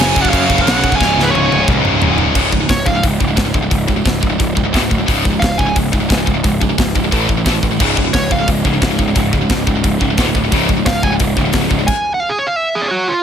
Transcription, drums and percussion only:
0.01 snare
0.16 kick, crash
0.25 kick
0.33 kick, crash
0.50 kick, crash
0.58 kick
0.67 snare, crash
0.84 kick, crash
0.92 kick
1.01 kick, snare
1.20 snare
1.35 high tom
1.52 high tom
1.68 kick, mid tom
1.85 mid tom
2.02 floor tom
2.18 floor tom
2.35 kick, crash
2.52 kick
2.69 kick, snare, open hi-hat
2.86 kick
3.03 kick, open hi-hat
3.20 kick
3.37 kick, snare, open hi-hat
3.54 kick
3.71 kick, open hi-hat
3.88 kick
4.06 kick, snare, open hi-hat
4.23 kick
4.40 kick, open hi-hat
4.57 kick
4.74 kick, snare, open hi-hat
4.91 kick
5.08 kick, open hi-hat
5.25 kick
5.42 kick, snare, open hi-hat
5.59 kick
5.76 kick, open hi-hat
5.93 kick
6.10 kick, snare, open hi-hat
6.27 kick
6.44 kick, open hi-hat
6.61 kick
6.78 kick, snare, open hi-hat
6.96 kick
7.12 kick, open hi-hat
7.29 kick
7.46 kick, snare, open hi-hat
7.63 kick
7.80 kick, crash
7.97 kick
8.14 kick, snare, open hi-hat
8.31 kick
8.48 kick, open hi-hat
8.65 kick
8.82 kick, snare, open hi-hat
8.99 kick
9.16 kick, open hi-hat
9.33 kick
9.50 kick, snare, open hi-hat
9.67 kick
9.84 kick, open hi-hat
10.01 kick
10.18 kick, snare, open hi-hat
10.35 kick
10.52 kick, open hi-hat
10.69 kick
10.86 kick, snare, open hi-hat
11.03 kick
11.20 kick, open hi-hat
11.37 kick
11.53 kick, snare, open hi-hat
11.71 kick
11.88 kick, crash

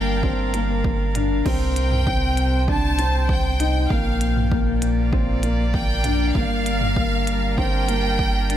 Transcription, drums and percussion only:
0.23 kick
0.54 closed hi-hat
0.84 kick
1.15 closed hi-hat, mid tom
1.46 kick, crash
1.76 closed hi-hat
1.91 mid tom
2.07 kick
2.37 closed hi-hat
2.68 kick
2.99 closed hi-hat
3.29 kick
3.60 closed hi-hat
3.90 kick
4.21 closed hi-hat
4.36 mid tom
4.52 kick
4.82 closed hi-hat
5.13 kick
5.43 closed hi-hat
5.74 kick
6.04 closed hi-hat, mid tom
6.35 kick
6.66 closed hi-hat
6.81 mid tom
6.96 kick
7.27 closed hi-hat
7.58 kick
7.89 closed hi-hat
8.19 kick
8.50 closed hi-hat

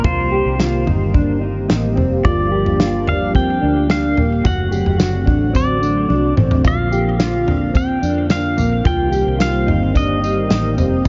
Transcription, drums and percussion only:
0.04 kick, floor tom
0.60 snare
0.87 floor tom
1.14 kick, floor tom
1.70 snare
1.97 floor tom
2.25 kick, floor tom
2.66 floor tom
2.80 snare
3.07 floor tom
3.35 kick, floor tom
3.90 snare
4.17 floor tom
4.45 kick, floor tom, tambourine
4.72 tambourine
4.86 floor tom
5.00 snare, tambourine
5.27 kick, floor tom
5.55 kick, floor tom, tambourine
5.83 tambourine
6.10 high tom
6.37 mid tom
6.51 floor tom
6.65 kick, floor tom, tambourine
6.92 tambourine
7.20 snare, tambourine
7.48 floor tom
7.75 kick, floor tom, tambourine
8.03 tambourine
8.30 snare, tambourine
8.58 floor tom, tambourine
8.85 kick, floor tom, tambourine
9.13 tambourine
9.40 snare, tambourine
9.68 floor tom
9.95 kick, floor tom, tambourine
10.24 tambourine
10.50 snare, tambourine
10.78 floor tom, tambourine

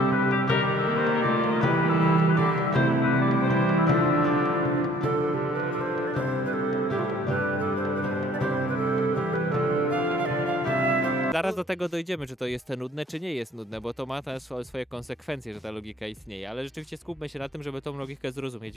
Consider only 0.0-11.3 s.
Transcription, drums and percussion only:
0.12 frame drum
0.31 frame drum
0.49 frame drum
1.07 frame drum
1.25 frame drum
1.44 frame drum
1.63 frame drum
2.20 frame drum
2.39 frame drum
2.58 frame drum
2.76 frame drum
3.31 frame drum
3.50 frame drum
3.69 frame drum
3.89 frame drum
4.46 frame drum
4.65 frame drum
4.84 frame drum
5.03 frame drum
5.60 frame drum
5.79 frame drum
5.98 frame drum
6.16 frame drum
6.73 frame drum
6.91 frame drum
7.10 frame drum
7.28 frame drum
7.85 frame drum
8.04 frame drum
8.23 frame drum
8.41 frame drum
8.98 frame drum
9.17 frame drum
9.35 frame drum
9.54 frame drum
10.11 frame drum
10.30 frame drum
10.49 frame drum
10.67 frame drum
11.24 frame drum

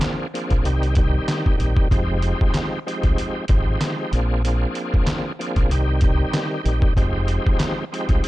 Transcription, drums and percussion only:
0.01 snare, clap, closed hi-hat
0.35 closed hi-hat
0.50 kick, closed hi-hat
0.65 closed hi-hat
0.83 closed hi-hat
0.95 kick, closed hi-hat
1.28 snare, clap, closed hi-hat
1.46 kick
1.60 closed hi-hat
1.77 kick
1.91 kick, closed hi-hat
2.22 closed hi-hat
2.41 kick
2.54 snare, clap, closed hi-hat
2.88 closed hi-hat
3.03 kick, closed hi-hat
3.18 closed hi-hat
3.48 kick, closed hi-hat
3.81 snare, clap, closed hi-hat
4.13 closed hi-hat
4.45 closed hi-hat
4.75 closed hi-hat
4.94 kick
5.07 snare, clap, closed hi-hat
5.41 closed hi-hat
5.56 kick, closed hi-hat
5.71 closed hi-hat
6.01 kick, closed hi-hat
6.34 snare, clap, closed hi-hat
6.66 closed hi-hat
6.82 kick
6.97 kick, closed hi-hat
7.28 closed hi-hat
7.47 kick
7.60 snare, clap, closed hi-hat
7.94 closed hi-hat
8.09 kick, closed hi-hat
8.24 closed hi-hat

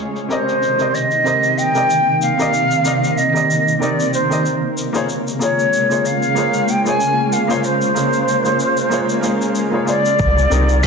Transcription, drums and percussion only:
0.16 shaker
0.31 shaker
0.49 shaker
0.63 shaker
0.79 shaker
0.95 shaker
1.11 shaker
1.26 shaker
1.43 shaker
1.58 shaker
1.75 shaker
1.90 shaker
2.22 shaker
2.40 shaker
2.54 shaker
2.71 shaker
2.85 shaker
3.04 shaker
3.18 shaker
3.36 shaker
3.51 shaker
3.68 shaker
3.82 shaker
4.00 shaker
4.14 shaker
4.32 shaker
4.46 shaker
4.78 shaker
4.95 shaker
5.09 shaker
5.28 shaker
5.42 shaker
5.59 shaker
5.73 shaker
5.91 shaker
6.06 shaker
6.23 shaker
6.37 shaker
6.54 shaker
6.69 shaker
6.86 shaker
7.01 shaker
7.33 shaker
7.50 shaker
7.64 shaker
7.82 shaker
7.97 shaker
8.13 shaker
8.28 shaker
8.45 shaker
8.60 shaker
8.77 shaker
8.92 shaker
9.09 shaker
9.24 shaker
9.42 shaker
9.55 shaker
9.88 shaker
10.06 shaker
10.19 kick, shaker
10.38 shaker
10.52 shaker
10.69 shaker
10.83 shaker

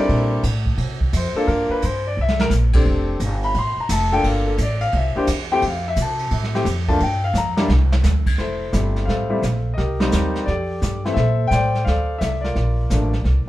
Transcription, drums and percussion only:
0.09 kick, ride
0.43 kick, hi-hat pedal, ride
0.66 kick
0.78 kick, ride
1.01 kick
1.13 kick, hi-hat pedal, ride
1.48 kick, ride
1.82 kick, hi-hat pedal, ride
2.28 snare
2.39 snare
2.50 snare, hi-hat pedal
2.73 kick, crash
3.20 kick, hi-hat pedal, ride
3.43 ride
3.54 kick, ride
3.89 kick, hi-hat pedal, ride
4.12 ride
4.24 kick, ride
4.58 kick, hi-hat pedal, ride
4.81 ride
4.92 kick, ride
5.27 kick, hi-hat pedal, ride
5.62 kick, ride
5.96 kick, hi-hat pedal, ride
6.19 ride
6.31 kick, ride
6.43 snare
6.55 snare
6.66 kick, hi-hat pedal, ride
6.88 kick, ride
7.00 kick, ride
7.35 snare, hi-hat pedal
7.57 snare
7.70 snare
7.92 snare
8.04 snare, hi-hat pedal
8.26 kick, crash
8.38 brush sweep, snare
8.73 kick, snare, hi-hat pedal
8.96 snare
9.08 brush sweep, kick, snare
9.43 kick, snare, hi-hat pedal
9.78 brush sweep, kick, snare
10.00 snare
10.12 kick, snare, hi-hat pedal
10.35 snare
10.47 brush sweep, kick, snare
10.82 kick, snare, hi-hat pedal
11.05 snare
11.16 brush sweep, kick, snare
11.51 kick, snare, hi-hat pedal
11.75 snare
11.86 brush sweep, kick, snare
12.21 kick, snare, hi-hat pedal
12.44 snare
12.56 brush sweep, kick, snare
12.90 kick, snare, hi-hat pedal
13.13 snare
13.25 brush sweep, kick, snare

